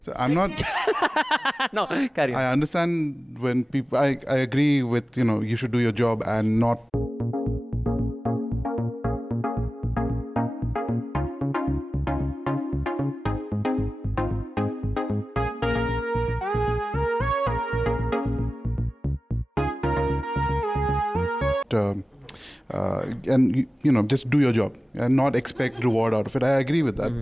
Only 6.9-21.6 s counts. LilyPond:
<<
  \new Staff \with { instrumentName = "Analog synth lead" } { \time 4/4 \key bes \minor \tempo 4 = 114 r1 | r1 | r1 | r1 |
aes'8 bes'8. bes'8. aes'4 bes'8 des''8 | bes'4. r2 r8 | aes'8 bes'8. bes'8. aes'4 bes'8 des''8 | }
  \new Staff \with { instrumentName = "Synth pluck" } { \time 4/4 \key bes \minor <bes des' aes'>8 r16 <bes des' aes'>8. r16 <bes des' aes'>8 r16 <bes des' aes'>8 r16 <bes des' bes'>8 r16 | <bes des' aes'>8 r16 <bes des' aes'>8. r16 <bes des' aes'>8 r16 <bes des' ees'>8 r16 <bes des' aes'>8 r16 | <des' ees' f'>8 r16 <des' ees' f'>8. r16 <des' ees' f'>8 r16 <des' ees' f'>8 r16 <des' ees' f'>8 r16 | <c' ees' aes'>8 r16 <c' ees' aes'>8. r16 <c' ees' f'>8 r16 <c' ees' aes'>8 r16 <c' ees' aes'>8 r16 |
<bes des' aes'>8 <bes des' aes'>16 <bes des' aes'>4.~ <bes des' aes'>16 r4. | <bes des' aes'>8 r16 <bes des' aes'>8 <bes des' aes'>4.~ <bes des' aes'>16 r4 | <des' ees' f'>8 <des' ees' f'>16 <des' ees' f'>4.~ <des' ees' f'>16 r4. | }
  \new Staff \with { instrumentName = "FM bass" } { \clef bass \time 4/4 \key bes \minor bes,,16 r16 bes,16 r16 bes,,16 r16 bes,,16 bes,,16 bes,,16 r16 bes,16 r16 bes,,16 r16 bes,16 r16 | bes,,16 r16 bes,16 r16 bes,,16 r16 bes,,16 bes,,16 bes,,16 r16 bes,16 r16 bes,,16 r16 bes,16 r16 | des,16 r16 des16 r16 des,16 r16 des,16 des,16 des,16 r16 des16 r16 des,16 r16 des16 r16 | aes,,16 r16 aes,16 r16 aes,,16 r16 aes,,16 aes,,16 aes,,16 r16 aes,16 r16 aes,,16 r16 aes,16 r16 |
bes,,16 r16 bes,,16 bes,,16 bes,,16 r16 bes,,16 bes,,16 r16 bes,,16 bes,,16 r16 des,16 r16 bes,,16 r16 | bes,,16 r16 bes,,16 bes,,16 bes,,16 r16 bes,,16 bes,,16 r16 bes,,16 bes,,16 r16 des,16 r16 bes,,16 r16 | des,16 r16 des,16 des,16 des,16 r16 des,16 des,16 r16 des,16 des,16 r16 f,16 r16 des,16 r16 | }
>>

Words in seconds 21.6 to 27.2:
Um, uh, and you, you know just do your job and not expect reward out of it. I agree with that.